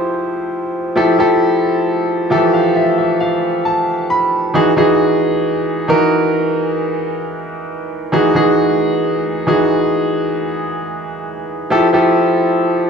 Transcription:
0, 0, Header, 1, 2, 480
1, 0, Start_track
1, 0, Tempo, 895522
1, 517, Time_signature, 4, 2, 24, 8
1, 6911, End_track
2, 0, Start_track
2, 0, Title_t, "Grand piano"
2, 0, Program_c, 0, 0
2, 0, Control_c, 0, 64, 127
2, 0, Note_on_c, 0, 53, 92
2, 0, Note_on_c, 0, 64, 80
2, 0, Note_on_c, 0, 67, 80
2, 0, Note_on_c, 0, 72, 95
2, 512, Note_off_c, 0, 53, 0
2, 512, Note_on_c, 0, 53, 90
2, 516, Note_off_c, 0, 64, 0
2, 516, Note_on_c, 0, 64, 86
2, 518, Note_off_c, 0, 67, 0
2, 518, Note_on_c, 0, 67, 76
2, 521, Note_on_c, 0, 69, 99
2, 601, Note_off_c, 0, 53, 0
2, 602, Note_off_c, 0, 64, 0
2, 603, Note_off_c, 0, 67, 0
2, 605, Note_off_c, 0, 69, 0
2, 635, Note_on_c, 0, 53, 84
2, 636, Note_on_c, 0, 64, 76
2, 639, Note_on_c, 0, 67, 79
2, 642, Note_on_c, 0, 69, 97
2, 1065, Note_off_c, 0, 53, 0
2, 1066, Note_off_c, 0, 64, 0
2, 1067, Note_off_c, 0, 67, 0
2, 1069, Note_off_c, 0, 69, 0
2, 1234, Note_on_c, 0, 53, 87
2, 1237, Note_on_c, 0, 52, 83
2, 1238, Note_on_c, 0, 76, 78
2, 1241, Note_on_c, 0, 67, 86
2, 1242, Note_on_c, 0, 69, 99
2, 1349, Note_off_c, 0, 76, 0
2, 1358, Note_on_c, 0, 77, 72
2, 1470, Note_off_c, 0, 77, 0
2, 1479, Note_on_c, 0, 76, 75
2, 1588, Note_off_c, 0, 76, 0
2, 1596, Note_on_c, 0, 76, 72
2, 1709, Note_off_c, 0, 76, 0
2, 1717, Note_on_c, 0, 77, 76
2, 1922, Note_off_c, 0, 53, 0
2, 1924, Note_off_c, 0, 52, 0
2, 1925, Note_off_c, 0, 67, 0
2, 1926, Note_off_c, 0, 69, 0
2, 1941, Note_off_c, 0, 77, 0
2, 1958, Note_on_c, 0, 81, 74
2, 2181, Note_off_c, 0, 81, 0
2, 2198, Note_on_c, 0, 83, 75
2, 2421, Note_off_c, 0, 83, 0
2, 2432, Note_on_c, 0, 52, 87
2, 2435, Note_on_c, 0, 63, 81
2, 2438, Note_on_c, 0, 66, 82
2, 2441, Note_on_c, 0, 68, 96
2, 2445, Control_c, 0, 64, 0
2, 2450, Note_off_c, 0, 72, 0
2, 2521, Note_off_c, 0, 52, 0
2, 2522, Note_off_c, 0, 63, 0
2, 2524, Note_off_c, 0, 66, 0
2, 2525, Note_off_c, 0, 68, 0
2, 2552, Control_c, 0, 64, 127
2, 2553, Note_on_c, 0, 52, 87
2, 2555, Note_on_c, 0, 63, 80
2, 2558, Note_on_c, 0, 66, 81
2, 2561, Note_on_c, 0, 68, 97
2, 2984, Note_off_c, 0, 52, 0
2, 2985, Note_off_c, 0, 63, 0
2, 2987, Note_off_c, 0, 66, 0
2, 2988, Note_off_c, 0, 68, 0
2, 3152, Note_on_c, 0, 52, 90
2, 3155, Note_on_c, 0, 63, 83
2, 3158, Note_on_c, 0, 66, 81
2, 3161, Note_on_c, 0, 70, 104
2, 3841, Note_off_c, 0, 52, 0
2, 3842, Note_off_c, 0, 63, 0
2, 3844, Note_off_c, 0, 66, 0
2, 3845, Note_off_c, 0, 70, 0
2, 4353, Note_on_c, 0, 52, 89
2, 4356, Note_on_c, 0, 63, 81
2, 4359, Note_on_c, 0, 66, 84
2, 4361, Note_on_c, 0, 68, 100
2, 4441, Note_off_c, 0, 52, 0
2, 4442, Note_off_c, 0, 63, 0
2, 4444, Note_off_c, 0, 66, 0
2, 4445, Note_off_c, 0, 68, 0
2, 4474, Note_on_c, 0, 52, 87
2, 4477, Note_on_c, 0, 63, 77
2, 4479, Note_on_c, 0, 66, 80
2, 4482, Note_on_c, 0, 68, 101
2, 4904, Note_off_c, 0, 52, 0
2, 4906, Note_off_c, 0, 63, 0
2, 4907, Note_off_c, 0, 66, 0
2, 4908, Note_off_c, 0, 68, 0
2, 5075, Note_on_c, 0, 52, 85
2, 5077, Note_on_c, 0, 63, 76
2, 5080, Note_on_c, 0, 66, 83
2, 5083, Note_on_c, 0, 68, 97
2, 5762, Note_off_c, 0, 52, 0
2, 5763, Note_off_c, 0, 63, 0
2, 5765, Note_off_c, 0, 66, 0
2, 5766, Note_off_c, 0, 68, 0
2, 6273, Note_on_c, 0, 53, 93
2, 6276, Note_on_c, 0, 64, 79
2, 6280, Note_on_c, 0, 67, 81
2, 6281, Note_on_c, 0, 69, 100
2, 6285, Control_c, 0, 64, 0
2, 6361, Note_off_c, 0, 53, 0
2, 6363, Note_off_c, 0, 64, 0
2, 6364, Note_off_c, 0, 67, 0
2, 6365, Note_off_c, 0, 69, 0
2, 6391, Control_c, 0, 64, 127
2, 6393, Note_on_c, 0, 53, 89
2, 6396, Note_on_c, 0, 64, 82
2, 6399, Note_on_c, 0, 67, 78
2, 6401, Note_on_c, 0, 69, 93
2, 6824, Note_off_c, 0, 53, 0
2, 6826, Note_off_c, 0, 64, 0
2, 6827, Note_off_c, 0, 67, 0
2, 6828, Note_off_c, 0, 69, 0
2, 6911, End_track
0, 0, End_of_file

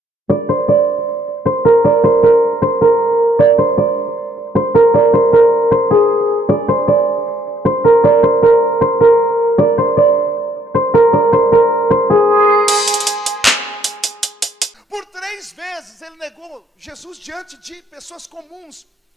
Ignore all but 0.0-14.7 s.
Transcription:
0, 0, Header, 1, 3, 480
1, 0, Start_track
1, 0, Tempo, 387097
1, 365, Time_signature, 4, 2, 24, 8
1, 18276, End_track
2, 0, Start_track
2, 0, Title_t, "Guzheng"
2, 0, Program_c, 0, 107
2, 366, Note_on_c, 0, 74, 90
2, 606, Note_on_c, 0, 72, 77
2, 843, Note_off_c, 0, 74, 0
2, 848, Note_on_c, 0, 74, 78
2, 1801, Note_off_c, 0, 72, 0
2, 1806, Note_on_c, 0, 72, 83
2, 2044, Note_on_c, 0, 70, 87
2, 2283, Note_off_c, 0, 74, 0
2, 2288, Note_on_c, 0, 74, 102
2, 2521, Note_off_c, 0, 72, 0
2, 2526, Note_on_c, 0, 72, 86
2, 2759, Note_off_c, 0, 70, 0
2, 2764, Note_on_c, 0, 70, 64
2, 3243, Note_off_c, 0, 72, 0
2, 3248, Note_on_c, 0, 72, 88
2, 3482, Note_off_c, 0, 70, 0
2, 3487, Note_on_c, 0, 70, 73
2, 4199, Note_off_c, 0, 74, 0
2, 4204, Note_on_c, 0, 74, 104
2, 4438, Note_off_c, 0, 72, 0
2, 4443, Note_on_c, 0, 72, 81
2, 4679, Note_off_c, 0, 74, 0
2, 4684, Note_on_c, 0, 74, 76
2, 5641, Note_off_c, 0, 72, 0
2, 5646, Note_on_c, 0, 72, 79
2, 5881, Note_off_c, 0, 70, 0
2, 5886, Note_on_c, 0, 70, 83
2, 6121, Note_off_c, 0, 74, 0
2, 6126, Note_on_c, 0, 74, 94
2, 6362, Note_off_c, 0, 72, 0
2, 6367, Note_on_c, 0, 72, 90
2, 6600, Note_off_c, 0, 70, 0
2, 6605, Note_on_c, 0, 70, 72
2, 7080, Note_off_c, 0, 72, 0
2, 7085, Note_on_c, 0, 72, 94
2, 7323, Note_on_c, 0, 68, 81
2, 8042, Note_off_c, 0, 74, 0
2, 8047, Note_on_c, 0, 74, 93
2, 8284, Note_off_c, 0, 72, 0
2, 8289, Note_on_c, 0, 72, 77
2, 8524, Note_off_c, 0, 74, 0
2, 8529, Note_on_c, 0, 74, 77
2, 9235, Note_off_c, 0, 70, 0
2, 9483, Note_off_c, 0, 72, 0
2, 9488, Note_on_c, 0, 72, 84
2, 9726, Note_on_c, 0, 70, 84
2, 9962, Note_off_c, 0, 74, 0
2, 9967, Note_on_c, 0, 74, 106
2, 10142, Note_off_c, 0, 68, 0
2, 10201, Note_off_c, 0, 72, 0
2, 10206, Note_on_c, 0, 72, 86
2, 10441, Note_off_c, 0, 70, 0
2, 10446, Note_on_c, 0, 70, 66
2, 10921, Note_off_c, 0, 72, 0
2, 10926, Note_on_c, 0, 72, 89
2, 11160, Note_off_c, 0, 70, 0
2, 11165, Note_on_c, 0, 70, 76
2, 11879, Note_off_c, 0, 74, 0
2, 11884, Note_on_c, 0, 74, 102
2, 12121, Note_off_c, 0, 72, 0
2, 12126, Note_on_c, 0, 72, 81
2, 12358, Note_off_c, 0, 74, 0
2, 12363, Note_on_c, 0, 74, 74
2, 13319, Note_off_c, 0, 72, 0
2, 13324, Note_on_c, 0, 72, 77
2, 13560, Note_off_c, 0, 70, 0
2, 13564, Note_on_c, 0, 70, 89
2, 13799, Note_off_c, 0, 74, 0
2, 13804, Note_on_c, 0, 74, 93
2, 14038, Note_off_c, 0, 72, 0
2, 14043, Note_on_c, 0, 72, 88
2, 14280, Note_off_c, 0, 70, 0
2, 14285, Note_on_c, 0, 70, 73
2, 14757, Note_off_c, 0, 72, 0
2, 14762, Note_on_c, 0, 72, 92
2, 15003, Note_on_c, 0, 68, 80
2, 16094, Note_off_c, 0, 74, 0
2, 16915, Note_off_c, 0, 70, 0
2, 17216, Note_off_c, 0, 72, 0
2, 17823, Note_off_c, 0, 68, 0
2, 18276, End_track
3, 0, Start_track
3, 0, Title_t, "Drums"
3, 15725, Note_on_c, 9, 49, 90
3, 15726, Note_on_c, 9, 42, 85
3, 15849, Note_off_c, 9, 49, 0
3, 15850, Note_off_c, 9, 42, 0
3, 15966, Note_on_c, 9, 42, 74
3, 16045, Note_off_c, 9, 42, 0
3, 16045, Note_on_c, 9, 42, 59
3, 16125, Note_off_c, 9, 42, 0
3, 16125, Note_on_c, 9, 42, 46
3, 16205, Note_off_c, 9, 42, 0
3, 16205, Note_on_c, 9, 42, 84
3, 16329, Note_off_c, 9, 42, 0
3, 16446, Note_on_c, 9, 42, 65
3, 16570, Note_off_c, 9, 42, 0
3, 16683, Note_on_c, 9, 42, 65
3, 16685, Note_on_c, 9, 39, 112
3, 16807, Note_off_c, 9, 42, 0
3, 16809, Note_off_c, 9, 39, 0
3, 17165, Note_on_c, 9, 42, 75
3, 17289, Note_off_c, 9, 42, 0
3, 17405, Note_on_c, 9, 42, 74
3, 17529, Note_off_c, 9, 42, 0
3, 17646, Note_on_c, 9, 42, 85
3, 17770, Note_off_c, 9, 42, 0
3, 17885, Note_on_c, 9, 42, 75
3, 18009, Note_off_c, 9, 42, 0
3, 18124, Note_on_c, 9, 42, 84
3, 18248, Note_off_c, 9, 42, 0
3, 18276, End_track
0, 0, End_of_file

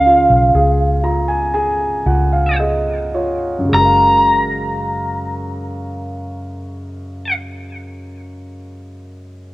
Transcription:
0, 0, Header, 1, 4, 480
1, 0, Start_track
1, 0, Key_signature, 6, "major"
1, 0, Tempo, 985222
1, 749, Tempo, 1056338
1, 1229, Tempo, 1129944
1, 1709, Time_signature, 4, 2, 24, 8
1, 1709, Tempo, 1171875
1, 4090, End_track
2, 0, Start_track
2, 0, Title_t, "Lead electric guitar"
2, 0, Program_c, 0, 29
2, 0, Note_on_c, 0, 77, 72
2, 1217, Note_off_c, 0, 77, 0
2, 1717, Note_on_c, 0, 82, 52
2, 3189, Note_off_c, 0, 82, 0
2, 4090, End_track
3, 0, Start_track
3, 0, Title_t, "Grand piano"
3, 0, Program_c, 1, 0
3, 0, Control_c, 1, 64, 127
3, 0, Note_on_c, 1, 49, 58
3, 30, Note_on_c, 1, 65, 45
3, 267, Note_on_c, 1, 68, 50
3, 495, Note_off_c, 1, 65, 0
3, 502, Note_on_c, 1, 65, 40
3, 505, Note_on_c, 1, 82, 50
3, 618, Note_off_c, 1, 82, 0
3, 624, Note_on_c, 1, 80, 49
3, 740, Note_off_c, 1, 80, 0
3, 743, Note_off_c, 1, 68, 0
3, 750, Note_on_c, 1, 68, 45
3, 750, Note_on_c, 1, 80, 54
3, 969, Note_off_c, 1, 80, 0
3, 981, Note_off_c, 1, 65, 0
3, 988, Note_on_c, 1, 65, 34
3, 988, Note_on_c, 1, 78, 49
3, 1099, Note_off_c, 1, 78, 0
3, 1107, Note_on_c, 1, 77, 47
3, 1221, Note_off_c, 1, 77, 0
3, 1223, Note_off_c, 1, 68, 0
3, 1228, Note_on_c, 1, 75, 48
3, 1230, Note_on_c, 1, 68, 43
3, 1448, Note_off_c, 1, 75, 0
3, 1457, Note_off_c, 1, 65, 0
3, 1463, Note_on_c, 1, 65, 35
3, 1463, Note_on_c, 1, 73, 45
3, 1650, Note_on_c, 1, 42, 41
3, 1666, Note_off_c, 1, 49, 0
3, 1672, Note_on_c, 1, 49, 36
3, 1691, Note_off_c, 1, 73, 0
3, 1694, Note_on_c, 1, 56, 37
3, 1695, Note_off_c, 1, 68, 0
3, 1701, Note_off_c, 1, 65, 0
3, 1714, Control_c, 1, 64, 0
3, 1717, Note_on_c, 1, 66, 37
3, 1741, Note_on_c, 1, 70, 36
3, 1761, Note_on_c, 1, 77, 42
3, 1783, Control_c, 1, 64, 127
3, 3123, Note_off_c, 1, 42, 0
3, 3145, Note_off_c, 1, 49, 0
3, 3166, Note_off_c, 1, 56, 0
3, 3189, Note_off_c, 1, 66, 0
3, 3212, Note_off_c, 1, 70, 0
3, 3232, Note_off_c, 1, 77, 0
3, 4090, End_track
4, 0, Start_track
4, 0, Title_t, "Fingered electric bass"
4, 0, Program_c, 2, 33
4, 0, Note_on_c, 2, 37, 81
4, 125, Note_off_c, 2, 37, 0
4, 146, Note_on_c, 2, 35, 66
4, 255, Note_off_c, 2, 35, 0
4, 266, Note_on_c, 2, 37, 77
4, 969, Note_off_c, 2, 37, 0
4, 986, Note_on_c, 2, 37, 72
4, 1693, Note_off_c, 2, 37, 0
4, 1710, Note_on_c, 2, 30, 64
4, 3182, Note_off_c, 2, 30, 0
4, 4090, End_track
0, 0, End_of_file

